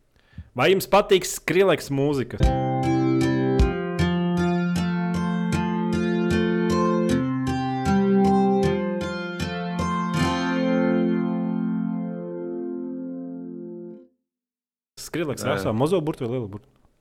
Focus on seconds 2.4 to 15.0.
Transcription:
2.40 3.67 C3 medium
2.40 3.20 G3 soft
2.40 2.82 E4 medium
2.40 5.14 C5 medium
2.40 kick medium
2.83 3.68 E4 soft
3.21 3.67 G3 medium
3.59 3.97 F3 medium
3.59 kick loud
3.99 5.51 F3 medium
4.37 5.91 F4 soft
4.76 6.29 A3 medium
5.14 6.69 C5 soft
5.52 7.15 F3 medium
5.93 7.16 F4 soft
6.30 7.16 A3 medium
6.70 8.24 C5 medium
7.09 8.71 C3 medium
7.47 8.71 G4 soft
7.85 8.71 G3 soft
8.24 9.78 C5 soft
8.63 10.13 F3 medium
9.01 10.22 F4 soft
9.40 10.16 A3 medium
9.79 10.24 C5 soft
10.14 13.90 F3 medium
10.14 13.93 A3 medium
10.20 13.96 C4 medium
10.20 13.98 F4 medium
10.25 14.01 C5 medium

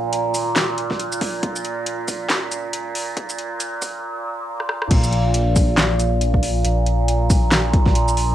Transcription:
0.00 0.33 A#1 loud
0.00 4.90 A#2 medium
0.13 closed hi-hat medium
0.34 1.20 G#1 loud
0.34 open hi-hat medium
0.34 shaker medium
0.56 snare loud
0.56 clap medium
0.56 closed hi-hat medium
0.78 closed hi-hat medium
0.91 kick medium
0.91 snare soft
0.99 closed hi-hat medium
1.12 shaker medium
1.21 kick loud
1.21 open hi-hat medium
1.43 2.28 A#1 loud
1.43 kick loud
1.43 closed hi-hat medium
1.56 shaker medium
1.65 closed hi-hat medium
1.86 closed hi-hat medium
2.08 kick medium
2.08 open hi-hat medium
2.08 shaker medium
2.30 2.94 C#2 loud
2.30 snare loud
2.30 clap medium
2.30 closed hi-hat medium
2.52 closed hi-hat medium
2.52 shaker medium
2.73 closed hi-hat medium
2.95 3.81 A#1 loud
2.95 open hi-hat medium
3.17 kick loud
3.17 closed hi-hat medium
3.29 shaker medium
3.38 closed hi-hat medium
3.60 closed hi-hat medium
3.60 shaker medium
3.82 4.04 A#1 loud
3.82 kick medium
3.82 open hi-hat medium
3.82 shaker medium
4.60 cross-stick medium
4.69 cross-stick medium
4.82 cross-stick medium
4.91 5.76 A#1 loud
4.91 8.35 A#2 medium
4.91 kick loud
4.91 closed hi-hat medium
4.91 crash loud
5.04 shaker medium
5.13 closed hi-hat medium
5.34 closed hi-hat medium
5.56 kick loud
5.56 open hi-hat medium
5.56 shaker medium
5.78 6.63 A#1 loud
5.78 snare loud
5.78 clap medium
5.78 closed hi-hat medium
6.00 closed hi-hat medium
6.00 shaker soft
6.21 closed hi-hat medium
6.34 kick medium
6.43 open hi-hat medium
6.65 7.50 A#1 loud
6.65 closed hi-hat medium
6.86 closed hi-hat medium
7.08 closed hi-hat medium
7.30 kick loud
7.30 open hi-hat medium
7.30 shaker medium
7.52 8.35 A#1 medium
7.52 snare loud
7.52 clap medium
7.52 closed hi-hat medium
7.74 kick loud
7.74 closed hi-hat medium
7.86 kick medium
7.86 snare soft
7.95 closed hi-hat medium
8.08 shaker medium
8.17 open hi-hat medium

